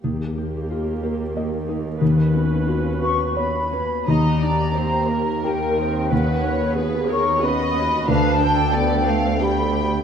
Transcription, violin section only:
4.07 D#5
4.42 D5
4.76 C5
5.09 A#4
6.10 B4
6.43 C#5
6.76 B4
7.08 C#5
7.41 D#5
8.09 F5
8.41 G5
8.73 D5
9.06 F5
9.40 G5

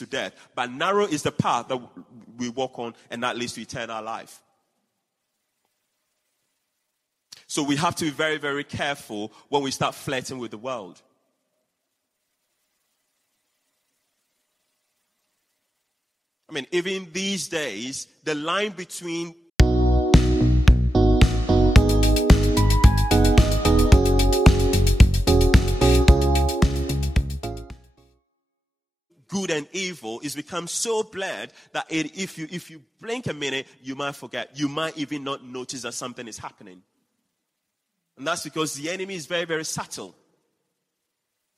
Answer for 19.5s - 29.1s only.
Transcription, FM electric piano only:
19.60 B3 D#4 F#4
20.95 B3 D#4 F#4
21.49 B3 D#4 F#4
21.76 B3 D#4 G#4
22.57 B5
22.84 G#5
23.11 B3 D#4 G#4 F#5
23.38 D#5
23.65 B3 D#4 G#4 D#5
23.92 C#4 F#4 G#4
25.27 C#4 F#4 G#4
25.81 C#4 F#4 G#4
26.08 C#4 F4 G#4
27.43 C#4 F4 G#4 F5
27.70 G#5
27.97 C#4 F4 G#4 C#6

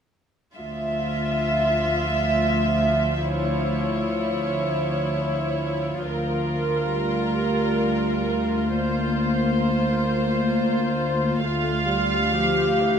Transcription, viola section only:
0.56 F3 F4
3.33 E4
6.06 F4
6.94 G3
8.75 A#3
11.44 A3 F4
11.89 G3
12.34 F3 G4
12.79 E3

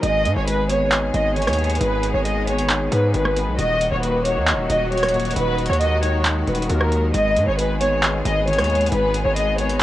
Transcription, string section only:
0.03 D#3 G#3 B3 G#4
3.59 F#3 A#3 F#4
5.36 G#3
7.14 B3 G#4

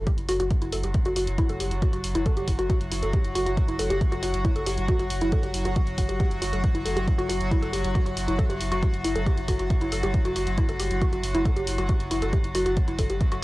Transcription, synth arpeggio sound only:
0.07 G4
0.29 F#4
0.40 F#4
0.62 E4
0.73 A4
0.84 G4
1.06 F#4
1.17 F#4
1.38 E4
1.50 A4
1.60 G4
1.82 F#4
1.93 F#4
2.15 E4
2.26 A4
2.37 G4
2.59 F#4
2.70 F#4
2.92 E4
3.03 A4
3.14 G4
3.35 F#4
3.46 F#4
3.68 E4
3.79 A4
3.90 G4
4.12 F#4
4.23 F#4
4.45 E4
4.56 A4
4.67 G4
4.89 F#4
5.00 F#4
5.22 E4
5.32 A4
5.43 G4
5.65 F#4
5.76 F#4
5.98 F#5
6.09 G4
6.20 G4
6.42 F#4
6.53 A4
6.75 E4
6.85 A4
6.97 G4
7.18 F#4
7.29 F#4
7.51 E4
7.62 A4
7.73 G4
7.95 F#4
8.06 F#4
8.28 E4
8.39 A4
8.50 G4
8.72 F#4
8.82 F#4
9.04 E4
9.15 A4
9.26 G4
9.48 F#4
9.60 F#4
9.81 E4
9.92 A4
10.03 G4
10.25 F#4
10.36 F#4
10.58 E4
10.69 A4
10.80 G4
11.02 F#4
11.13 F#4
11.35 E4
11.45 A4
11.56 G4
11.78 F#4
11.89 F#4
12.11 E4
12.22 A4
12.33 G4
12.55 F#4
12.66 F#4
12.88 E4
12.99 A4
13.10 G4
13.32 F#4

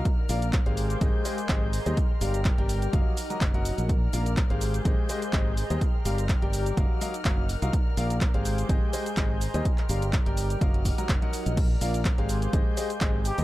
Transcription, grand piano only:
0.29 A#3 F4 A#4 D5 F5
0.66 G#3 G4 G#4 C5 F5
1.01 G#3 G4 G#4 C5 D#5
1.25 G#3 G4 G#4 C5 D#5
1.49 G#3 G4 G#4 C5 D#5
1.86 G3 G4 G#4 C5 D#5
2.21 G3 G4 A#4 D5 F5
2.58 G3 G4 A#4 D5 G5
2.93 F#3 F#4 A#4 D#5 F5
3.30 F#3 F#4 A#4 D#5 A#5
3.54 F#3 F#4 A#4 D#5 F#5
4.13 A#3 F4 A#4 D5 F5
4.50 G#3 G4 G#4 C5 F5
4.85 G#3 G4 G#4 C5 D#5
5.09 G#3 G4 G#4 C5 D#5
5.33 G#3 G4 G#4 C5 D#5
5.70 G3 G4 G#4 C5 D#5
6.05 G3 G4 A#4 D5 F5
6.42 G3 G4 A#4 D5 G5
6.77 F#3 F#4 A#4 D#5 F5
7.01 F#3 F#4 A#4 D#5 F5
7.25 F#3 F#4 A#4 D#5 F5
7.62 F#4 A#4 D#5 F5
7.97 A#3 F4 A#4 D5 F5
8.34 G#3 G4 G#4 C5 F5
8.69 G#3 G4 G#4 C5 D#5
8.93 G#3 G4 G#4 C5 D#5
9.17 G#3 G4 G#4 C5 D#5
9.54 G3 G4 G#4 C5 D#5
9.89 G3 G4 A#4 D5 F5
10.26 G3 G4 A#4 D5 G5
10.61 F#3 F#4 A#4 D#5 F5
10.98 F#3 F#4 A#4 D#5 A#5
11.22 F#3 F#4 A#4 D#5 F#5
11.81 A#3 F4 A#4 D5 F5
12.18 G#3 G4 G#4 C5 F5
12.53 G#3 G4 G#4 C5 D#5
12.77 G#3 G4 G#4 C5 D#5
13.01 G#3 G4 G#4 C5 D#5
13.38 G3 G4 G#4 C5 D#5

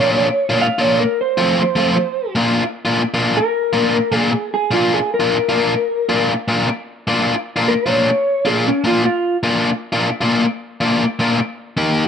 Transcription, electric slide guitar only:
Already playing: C#5
0.62 F5
0.81 C#5
1.00 A#4
1.21 C5
3.37 A#4
4.16 G#4
4.54 G#4
4.73 F4
4.94 G#4
5.14 A#4
7.68 A#4
7.88 C#5
8.47 G#4
8.67 C#4
8.87 F4
9.05 F4

